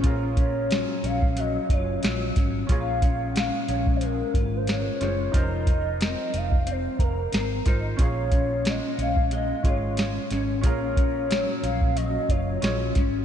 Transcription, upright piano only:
X:1
M:4/4
L:1/8
Q:"Swing 16ths" 1/4=91
K:Bbm
V:1 name="Upright piano"
[DFAB]8 | [DFAd]6- [DFAd] [DFAc] | [EFBc]6- [EFBc] [EFBc] | [DFAd]4- [DFAd] [DFAd]3 |
[DFAB]6 [DFAd]2 |]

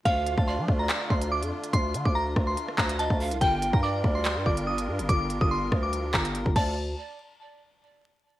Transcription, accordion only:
X:1
M:4/4
L:1/8
Q:1/4=143
K:Dm
V:1 name="Accordion"
F8- | F8- | F8- | F6- F [D,DFA] |
z8 |]
V:2 name="Accordion"
[D,A,D]8- | [D,A,D]8 | [G,DB]8- | [G,DB]6- [G,DB] z |
z8 |]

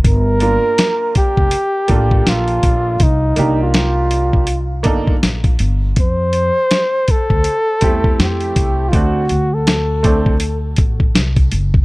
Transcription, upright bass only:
X:1
M:4/4
L:1/16
Q:"Swing 16ths" 1/4=81
K:Gm
V:1 name="Upright bass" clef=bass
G,,,3 z4 F,,, z2 A,,,2 B,,,2 B,,,2 | C,,2 C,,8 G,,,2 B,,,2 G,,,2 | F,,3 z4 D,, z2 =E,,2 F,,2 C,,2 | D,,2 D,,8 A,,,2 C,,2 ^F,,,2 |]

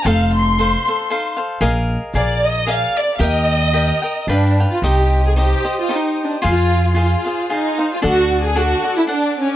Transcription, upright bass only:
X:1
M:3/4
L:1/8
Q:"Swing" 1/4=113
K:Eb
V:1 name="Upright bass" clef=bass
F,,,4 z2 | B,,,2 B,,,4 | E,,4 G,,2 | [K:Fdor] C,,4 z2 |
F,,4 z2 | D,,4 z2 |]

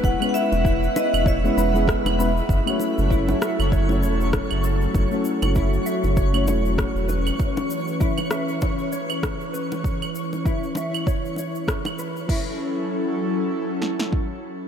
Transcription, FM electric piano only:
X:1
M:4/4
L:1/16
Q:"Swing 16ths" 1/4=98
K:F#m
V:1 name="FM electric piano"
[G,B,CEB] [G,B,CEB]8 [G,B,CEB]2 [G,B,CEG]3 [G,B,CEB] z | z [A,CEFc]8 [A,CEFc]6- [A,CEFc]- | [A,CEFc] [A,CEFc]8 [A,CEFc]4- [A,CEFc] z2 | z16 |
z16 | z16 |]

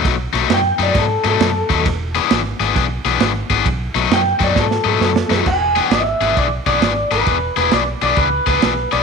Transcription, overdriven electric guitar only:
X:1
M:4/4
L:1/8
Q:"Swing" 1/4=133
K:Emix
V:1 name="Overdriven electric guitar"
[B,,F,A,^D] [B,,F,A,D] z [B,,F,A,D] z [B,,F,A,D] z [B,,F,A,D] | z [E,B,DG] z [E,B,DG] z [E,B,DG] z [E,B,DG] | z [B,,F,A,^D] z [B,,F,A,D] z [B,,F,A,D] z [B,,F,A,D] | z [E,B,DG] z [E,B,DG] z [E,B,DG] z [E,B,DG] |
z [E,B,DG] z [E,B,DG] z [E,B,DG] z [E,B,DG] |]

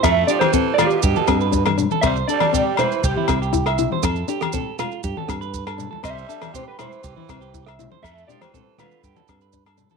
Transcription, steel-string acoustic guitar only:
X:1
M:4/4
L:1/8
Q:1/4=120
K:C
V:1 name="Steel-string acoustic guitar"
C D C z2 C D D | C D C z2 C E E | C D C z2 C z D | C D C z2 C E E |
C D C z2 C D D |]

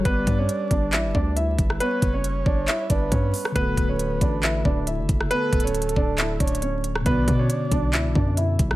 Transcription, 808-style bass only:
X:1
M:4/4
L:1/16
Q:1/4=137
K:Glyd
V:1 name="808-style bass" clef=bass
G,,,2 G,,2 z2 G,,,2 A,,, G,,, D,,4 G,,,2 | z2 F,,,4 G,,,2 z2 G,,,2 G,,2 z2 | D,,,2 D,,,4 A,,,4 D,,,3 F,,, F,,,2 | z2 D,,,4 D,,,4 D,,,6 |
B,,,2 B,,2 z2 B,,,2 C,, B,,, F,,4 B,,,2 |]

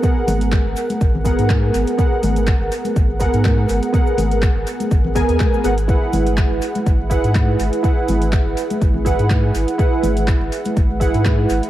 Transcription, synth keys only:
X:1
M:4/4
L:1/8
Q:"Swing 16ths" 1/4=123
K:G#m
V:1 name="Synth keys"
[B,GAf]4- [B,GAf] [B,GAf]3 | [B,GAf]4- [B,GAf] [B,GAf]3 | [B,GAf]4- [B,GAf] [B,GAg]2 [B,GAf] | [EGBf]4- [EGBf] [EGBf]3 |
[EGBf]4- [EGBf] [EGBf]3 | [EGBf]4- [EGBf] [EGBf]3 |]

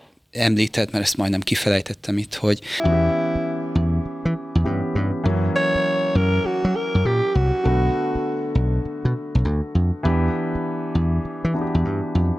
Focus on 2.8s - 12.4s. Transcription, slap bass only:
X:1
M:4/4
L:1/16
Q:"Swing 16ths" 1/4=100
K:Bm
V:1 name="Slap bass" clef=bass
E,,2 z4 E,,2 z E, z E,, G,, z G,, z | F,,2 z4 F,,2 z F, z F,, ^A,, z =C,, z | B,,,2 z4 B,,,2 z B,, z B,,, D,, z ^E,, z | E,,2 z4 E,,2 z E, z E,, G,, z ^E,, z |]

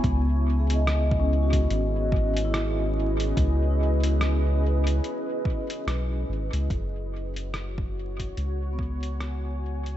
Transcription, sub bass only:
X:1
M:4/4
L:1/16
Q:"Swing 16ths" 1/4=72
K:C#m
V:1 name="Sub bass" clef=bass
C,,8 G,,,8 | C,,8 z4 B,,,2 G,,, C,, | F,,,8 C,,8 |]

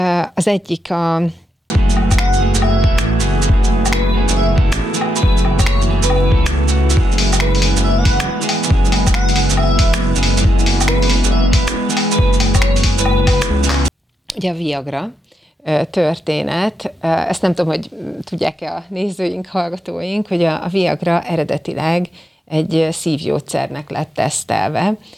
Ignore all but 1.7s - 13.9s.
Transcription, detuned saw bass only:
X:1
M:4/4
L:1/16
Q:"Swing 16ths" 1/4=138
K:Emix
V:1 name="Detuned saw bass" clef=bass
F,,,6- F,,, F,,,3 E,,, A,,,2 F,,,3 | F,,,6- F,,, F,,,4 A,,, z4 | F,,,6- F,,, F,,,3 C,,6 | F,,,6- F,,, F,,,4 F,,, z4 |
F,,,6- F,,, F,,,3 E,,, F,,,2 F,,,3 | F,,,6- F,,, F,,,4 F,,, z4 | F,,,6- F,,, F,,,4 z C,,4 |]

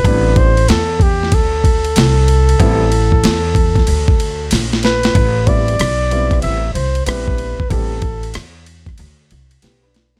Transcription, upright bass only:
X:1
M:4/4
L:1/16
Q:"Swing 16ths" 1/4=94
K:Am
V:1 name="Upright bass" clef=bass
A,,,4 E,,4 D,,4 C,,4 | A,,,4 E,,4 D,,4 _B,,,4 | A,,,4 B,,,4 A,,,2 C,,2 _B,,,3 z | A,,,4 E,,4 D,,2 C,,2 B,,,4 |]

